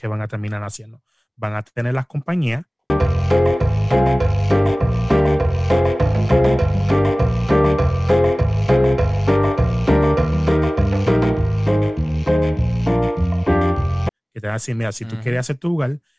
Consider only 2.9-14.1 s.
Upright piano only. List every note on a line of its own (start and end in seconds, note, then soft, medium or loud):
3.31 3.52 C4 medium
3.31 3.52 F4 medium
3.31 3.52 G#4 medium
3.91 4.12 C4 medium
3.91 4.12 F4 medium
3.91 4.12 G#4 loud
4.50 4.71 A#3 medium
4.50 4.72 D4 medium
4.50 4.72 G4 medium
5.10 5.31 A#3 medium
5.10 5.31 D4 medium
5.10 5.31 G4 loud
5.70 5.91 C4 medium
5.70 5.91 F4 medium
5.70 5.91 G#4 medium
6.31 6.51 C4 medium
6.31 6.51 F4 medium
6.31 6.51 G#4 medium
6.90 7.11 A#3 medium
6.90 7.11 D4 medium
6.90 7.11 G4 medium
7.50 7.71 A#3 medium
7.50 7.71 D4 medium
7.50 7.71 G4 loud
8.09 8.30 C4 medium
8.09 8.30 F4 medium
8.09 8.30 G#4 medium
8.69 8.89 C4 medium
8.69 8.90 F4 medium
8.69 8.90 G#4 loud
9.27 9.49 D4 medium
9.27 9.49 G4 medium
9.27 9.49 A#4 medium
9.87 10.09 D4 loud
9.87 10.09 G4 medium
9.87 10.09 A#4 loud
10.47 10.68 D#4 medium
10.47 10.69 G4 medium
10.47 10.69 A#4 medium
11.07 11.28 D#4 medium
11.07 11.28 G4 medium
11.07 11.29 A#4 loud
11.67 11.88 D#4 medium
11.67 11.88 G#4 medium
11.67 11.88 C5 medium
12.26 12.48 D#4 medium
12.26 12.48 G#4 medium
12.26 12.48 C5 medium
12.86 13.08 D4 medium
12.86 13.08 F4 medium
12.86 13.08 A#4 medium
13.46 13.68 D4 medium
13.46 13.68 F4 medium
13.46 13.68 G4 loud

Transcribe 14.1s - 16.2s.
que te va a decir, mira, si tú quieres hacer tu lugar,